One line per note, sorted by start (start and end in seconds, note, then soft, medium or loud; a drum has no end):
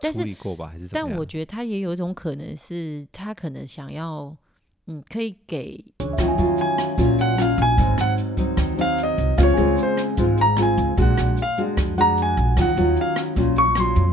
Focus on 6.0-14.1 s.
6.00 6.17 C#2 loud
6.00 6.16 E3 medium
6.00 6.17 D4 medium
6.00 6.17 G#4 medium
6.00 6.17 C#5 medium
6.00 6.35 C#5 soft
6.13 6.48 E5 soft
6.13 shaker medium
6.18 6.37 D#2 loud
6.18 6.96 D#3 medium
6.18 6.30 F#3 soft
6.18 6.30 C#4 medium
6.18 6.31 F4 medium
6.18 kick medium
6.18 cross-stick medium
6.18 closed hi-hat medium
6.28 6.61 G#5 soft
6.38 6.57 D#2 medium
6.38 6.95 F#3 medium
6.38 6.95 C#4 medium
6.38 6.96 F4 medium
6.38 closed hi-hat soft
6.38 shaker soft
6.56 closed hi-hat soft
6.56 shaker medium
6.61 7.16 G#5 medium
6.77 cross-stick medium
6.77 closed hi-hat soft
6.77 shaker soft
6.97 7.54 A#1 medium
6.97 7.76 A#2 medium
6.97 7.35 F#3 medium
6.97 7.35 C#4 medium
6.97 7.35 F4 medium
6.97 kick medium
6.97 closed hi-hat medium
6.97 shaker medium
7.18 7.39 F#5 medium
7.18 closed hi-hat soft
7.18 shaker soft
7.37 7.75 F#3 medium
7.37 7.75 C#4 medium
7.37 7.75 F4 medium
7.37 cross-stick medium
7.37 closed hi-hat soft
7.37 shaker medium
7.42 7.59 F5 medium
7.57 7.76 A#1 loud
7.57 closed hi-hat soft
7.57 shaker soft
7.62 7.97 G#5 loud
7.77 7.97 G#1 loud
7.77 8.56 G#2 medium
7.77 8.35 F#3 soft
7.77 8.35 C4 medium
7.77 8.35 D#4 medium
7.77 kick medium
7.77 closed hi-hat medium
7.77 shaker medium
7.97 8.17 G#1 medium
7.97 8.12 F#5 medium
7.97 cross-stick medium
7.97 closed hi-hat soft
7.97 shaker soft
8.17 closed hi-hat soft
8.17 shaker medium
8.37 8.75 F#3 medium
8.37 8.75 C4 medium
8.37 8.75 D#4 medium
8.37 kick medium
8.37 closed hi-hat soft
8.37 shaker soft
8.57 9.14 D#2 medium
8.57 9.36 D#3 medium
8.57 kick medium
8.57 cross-stick medium
8.57 closed hi-hat medium
8.57 shaker medium
8.77 9.36 F#3 medium
8.77 9.36 C4 medium
8.77 9.36 D#4 medium
8.77 8.99 F5 medium
8.77 closed hi-hat soft
8.77 shaker soft
8.98 closed hi-hat soft
8.98 shaker medium
9.03 9.38 D#5 medium
9.18 9.37 C2 medium
9.18 closed hi-hat soft
9.18 shaker soft
9.37 9.57 C#2 loud
9.37 10.16 C#3 medium
9.37 9.55 G#3 medium
9.37 9.55 C4 medium
9.37 9.55 F4 medium
9.37 10.24 F5 medium
9.37 kick medium
9.37 cross-stick medium
9.37 closed hi-hat medium
9.37 shaker medium
9.43 9.78 C#5 medium
9.54 9.76 C#2 medium
9.54 10.14 G#3 medium
9.54 10.14 C4 medium
9.54 10.14 F4 medium
9.54 10.37 G#5 soft
9.54 closed hi-hat soft
9.54 shaker soft
9.76 closed hi-hat soft
9.76 shaker medium
9.83 10.00 C5 medium
9.97 cross-stick medium
9.97 closed hi-hat soft
9.97 shaker soft
10.17 10.74 G#1 medium
10.17 10.96 G#2 medium
10.17 10.44 G#3 medium
10.17 10.44 C4 medium
10.17 10.44 F4 medium
10.17 kick medium
10.17 closed hi-hat medium
10.17 shaker medium
10.37 10.59 A#5 loud
10.37 closed hi-hat soft
10.37 shaker soft
10.56 10.94 G#3 medium
10.56 10.94 C4 medium
10.56 10.95 F4 medium
10.56 cross-stick medium
10.56 closed hi-hat soft
10.56 shaker medium
10.62 10.97 G#5 medium
10.78 10.96 C#2 loud
10.78 closed hi-hat soft
10.78 shaker soft
10.97 11.16 A#1 loud
10.97 11.75 A#2 medium
10.97 11.37 G#3 medium
10.97 11.37 D4 medium
10.97 11.38 F#4 medium
10.97 kick medium
10.97 closed hi-hat medium
10.97 shaker medium
11.02 11.37 F#5 medium
11.16 11.37 A#1 medium
11.16 cross-stick medium
11.16 closed hi-hat soft
11.16 shaker soft
11.36 closed hi-hat soft
11.36 shaker medium
11.42 11.59 F5 medium
11.57 11.94 G#3 medium
11.57 11.94 D4 medium
11.57 11.95 F#4 medium
11.57 closed hi-hat soft
11.57 shaker soft
11.77 12.33 F2 medium
11.77 kick medium
11.77 cross-stick medium
11.77 closed hi-hat medium
11.77 shaker medium
11.97 12.56 G#3 medium
11.97 12.56 D4 medium
11.97 12.56 F#4 medium
11.97 12.73 F#5 medium
11.97 12.18 A#5 loud
11.97 closed hi-hat soft
11.97 shaker soft
12.17 closed hi-hat soft
12.17 shaker medium
12.22 12.57 G#5 medium
12.37 12.56 A#1 loud
12.37 closed hi-hat soft
12.37 shaker soft
12.57 12.75 D#2 medium
12.57 13.35 D#3 medium
12.57 12.69 F#3 medium
12.57 12.69 C#4 medium
12.57 12.70 F4 medium
12.57 kick medium
12.57 cross-stick medium
12.57 closed hi-hat medium
12.57 shaker medium
12.61 12.97 F#5 medium
12.77 12.96 D#2 loud
12.77 13.34 F#3 medium
12.77 13.34 C#4 medium
12.77 13.34 F4 medium
12.77 closed hi-hat soft
12.77 shaker soft
12.96 closed hi-hat soft
12.96 shaker medium
13.01 13.18 F5 medium
13.16 cross-stick medium
13.16 closed hi-hat soft
13.16 shaker soft
13.36 13.93 A#1 medium
13.36 14.13 A#2 medium
13.36 13.63 F#3 medium
13.36 13.63 C#4 medium
13.36 13.63 F4 medium
13.36 kick medium
13.36 closed hi-hat medium
13.36 shaker medium
13.56 13.77 C#6 loud
13.56 closed hi-hat medium
13.56 shaker soft
13.75 14.03 F#3 medium
13.75 14.03 C#4 medium
13.75 14.03 F4 medium
13.75 cross-stick medium
13.75 closed hi-hat soft
13.75 shaker medium
13.80 14.13 C6 medium
13.95 14.13 F2 loud
13.95 closed hi-hat soft
13.95 shaker soft